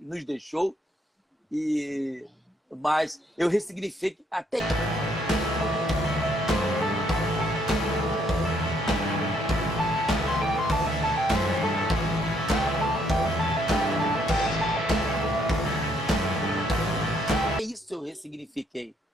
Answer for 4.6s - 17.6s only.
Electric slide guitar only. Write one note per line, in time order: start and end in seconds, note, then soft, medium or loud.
5.61 6.48 E5 loud
6.50 6.79 C5 medium
6.82 7.10 A4 medium
7.13 7.40 A4 medium
7.41 9.17 A4 medium
9.80 10.09 A5 loud
10.28 10.41 C6 loud
10.41 10.55 G5 medium
10.59 10.72 C6 medium
10.72 10.86 A5 loud
10.87 11.01 E5 medium
11.03 11.17 A5 loud
11.17 11.31 G5 loud
11.35 11.62 C5 loud
11.64 11.91 A4 loud
12.52 12.66 G5 loud
12.67 12.81 E5 medium
12.81 12.95 A5 medium
12.96 13.10 E5 loud
13.10 13.25 G5 loud
13.25 13.40 E5 medium
13.39 13.54 A5 medium
13.57 13.71 E5 medium
13.71 13.85 G5 loud
13.85 14.00 E5 medium
14.00 14.15 A5 medium
14.15 14.30 E5 medium
14.30 14.45 G5 loud
14.46 14.60 E5 medium
14.61 14.75 A5 loud
14.77 14.90 E5 loud
14.91 15.49 E5 medium
17.31 17.45 G5 loud
17.46 17.59 E5 loud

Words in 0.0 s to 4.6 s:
nos deixou. E, mas eu ressignifiquei, até